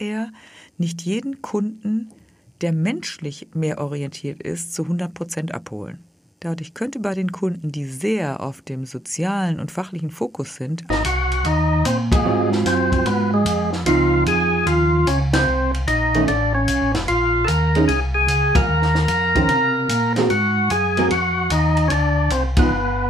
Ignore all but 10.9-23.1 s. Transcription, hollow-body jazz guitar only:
12.25 13.38 F#3 medium
12.25 13.38 C4 medium
12.25 13.39 F4 medium
13.86 14.99 F3 medium
13.86 14.99 C4 medium
13.86 15.00 D#4 medium
16.15 16.27 D#3 medium
16.15 16.27 A3 medium
16.15 16.27 C#4 medium
17.76 17.88 G#3 medium
17.76 17.88 C#4 medium
17.76 17.88 D#4 medium
19.36 19.48 D#3 medium
19.36 19.48 C#4 medium
19.36 19.48 G4 medium
19.36 19.48 C5 medium
20.17 20.29 G#3 medium
20.17 20.29 C4 medium
20.17 20.30 F#4 medium
20.17 20.30 A#4 medium
20.98 21.09 G#3 medium
20.98 21.10 C4 medium
20.98 21.10 F#4 medium
20.98 21.10 A#4 medium
22.57 22.70 F3 medium
22.57 22.70 B3 medium
22.57 22.70 D#4 medium

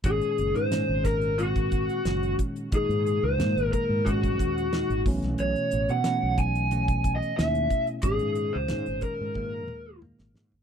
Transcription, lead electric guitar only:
0.06 0.53 G#4 medium
0.56 1.05 C5 medium
1.05 1.40 A#4 medium
1.38 2.35 F#4 medium
2.75 3.21 G#4 medium
3.24 3.72 C5 medium
3.73 4.07 A#4 medium
4.05 5.01 F#4 medium
5.40 5.92 C#5 medium
5.90 6.36 F#5 medium
6.39 7.15 G#5 loud
7.16 7.37 D#5 medium
7.37 7.84 E5 medium
8.03 8.56 G#4 medium
8.53 9.03 C5 medium
9.03 9.98 A#4 medium

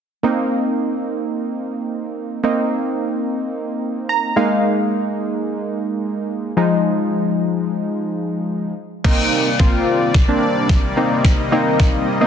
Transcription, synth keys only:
0.23 2.40 A#3 medium
0.23 2.40 C4 medium
0.23 2.40 D#4 medium
2.43 4.33 A#3 medium
2.43 4.33 C4 medium
2.43 4.33 D#4 medium
4.09 4.35 A#5 medium
4.36 6.53 G#3 medium
4.36 6.53 A#3 medium
4.36 6.53 D#4 medium
4.36 4.62 F5 medium
6.57 8.73 F3 medium
6.57 8.73 G#3 medium
6.57 8.73 D#4 medium
9.04 9.49 A#3 medium
9.04 9.49 C4 medium
9.04 9.49 D#4 loud
9.59 10.15 A#3 medium
9.59 10.15 C4 medium
9.59 10.15 F4 loud
10.28 10.84 A#3 medium
10.28 10.84 C4 medium
10.28 10.84 D4 medium
10.97 11.42 A#3 medium
10.97 11.42 C4 medium
10.97 11.42 D#4 medium
11.52 12.08 A#3 loud
11.52 12.08 C4 medium
11.52 12.08 D#4 loud
12.21 12.27 A#3 medium
12.21 12.27 C4 medium
12.21 12.27 D#4 loud

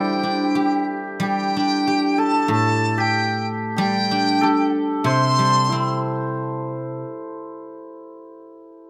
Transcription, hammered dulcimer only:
0.00 3.10 D4 medium
0.00 3.20 E4 medium
0.00 0.12 G4 soft
0.00 1.45 A4 medium
0.00 0.45 C5 medium
0.13 0.19 G4 soft
0.19 0.27 G4 soft
0.27 0.36 G4 soft
0.37 0.43 G4 soft
0.44 0.51 G4 soft
0.51 0.59 G4 soft
0.59 0.65 G4 soft
0.65 0.72 G4 soft
0.72 1.22 G4 soft
1.23 2.97 G4 medium
2.18 2.49 A4 medium
2.50 4.41 A4 medium
2.98 3.76 G4 medium
3.77 6.90 G4 medium
4.41 7.34 A4 medium
5.06 7.70 C5 medium
5.69 8.90 E4 medium

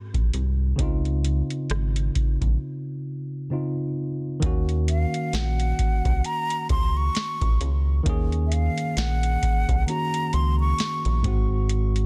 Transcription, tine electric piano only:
0.00 0.28 G#2 medium
0.00 0.29 G#3 medium
0.00 0.30 C4 medium
0.00 0.31 F#4 medium
0.76 3.46 C#3 medium
0.76 3.47 C4 medium
0.80 3.48 D#4 medium
0.80 3.49 F4 medium
3.50 4.42 C#3 medium
3.50 4.42 C4 medium
3.50 4.43 D#4 medium
3.50 4.43 F4 medium
4.40 8.01 D#3 medium
4.40 8.02 A#3 medium
4.44 8.03 C#4 medium
4.44 8.04 F#4 medium
8.03 9.83 D#3 medium
8.03 9.84 A#3 medium
8.07 9.85 C#4 medium
8.07 9.86 G#4 medium
9.87 11.24 D#3 medium
9.87 11.24 A#3 soft
9.87 11.25 C#4 soft
9.87 11.25 F#4 medium
11.21 12.06 G#2 medium
11.21 12.06 G#3 medium
11.25 12.06 C4 medium
11.25 12.06 F#4 medium

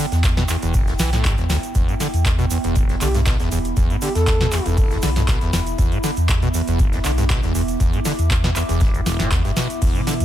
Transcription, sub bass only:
0.12 0.45 E2 medium
0.62 0.95 E1 loud
0.99 1.33 B1 loud
1.38 1.47 E2 loud
1.75 1.85 E1 medium
2.14 2.46 E2 medium
2.64 2.97 E1 loud
3.01 3.35 B1 loud
3.40 3.72 E1 medium
3.77 3.87 E1 loud
4.15 4.48 E2 medium
4.66 4.98 E1 loud
5.03 5.36 B1 loud
5.42 5.74 E1 medium
5.78 5.89 E1 loud
6.17 6.50 E2 medium
6.67 7.00 E1 loud
7.04 7.38 B1 loud
7.43 7.76 E1 medium
7.80 7.90 E1 loud
8.19 8.51 E2 medium
8.69 9.02 E1 loud
9.06 9.40 E1 loud
9.45 9.54 E1 loud
9.82 9.92 E1 loud
10.20 10.24 E2 medium

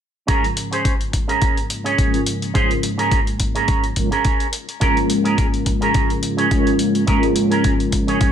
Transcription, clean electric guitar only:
0.27 0.43 C#4 loud
0.27 0.44 G#4 medium
0.27 0.44 A#4 loud
0.56 muted clean electric guitar stroke soft
0.71 0.92 C#4 medium
0.71 0.93 G#4 medium
0.71 0.93 C5 medium
1.12 muted clean electric guitar stroke soft
1.28 1.57 C#4 medium
1.28 1.57 G#4 medium
1.28 1.57 A#4 medium
1.84 2.20 C#4 medium
1.84 2.20 G#4 medium
1.84 2.20 C#5 medium
2.54 2.70 C#4 medium
2.54 2.70 G#4 medium
2.54 2.71 C5 loud
2.82 muted clean electric guitar stroke soft
2.98 3.19 C#4 medium
2.98 3.19 G#4 medium
2.98 3.19 A#4 medium
3.39 muted clean electric guitar stroke soft
3.55 3.83 C#4 medium
3.55 3.84 G#4 medium
3.55 3.84 A#4 medium
4.11 4.46 C#4 medium
4.11 4.46 G#4 medium
4.11 4.47 A#4 medium
4.80 4.96 C#4 loud
4.80 4.97 G#4 medium
4.80 4.97 A#4 loud
5.09 muted clean electric guitar stroke soft
5.24 5.45 C#4 medium
5.24 5.45 G#4 medium
5.24 5.46 A#4 medium
5.65 muted clean electric guitar stroke soft
5.81 6.10 C#4 medium
5.81 6.10 G#4 medium
5.81 6.10 A#4 medium
6.37 6.72 C#4 medium
6.37 6.73 G#4 medium
6.37 6.73 C#5 medium
7.06 7.23 C#4 loud
7.06 7.23 G#4 medium
7.06 7.24 A#4 loud
7.35 muted clean electric guitar stroke soft
7.50 7.71 C#4 medium
7.50 7.72 G#4 medium
7.50 7.72 A#4 medium
7.91 muted clean electric guitar stroke soft
8.07 8.32 C#4 medium
8.07 8.32 G#4 medium
8.07 8.32 C#5 medium

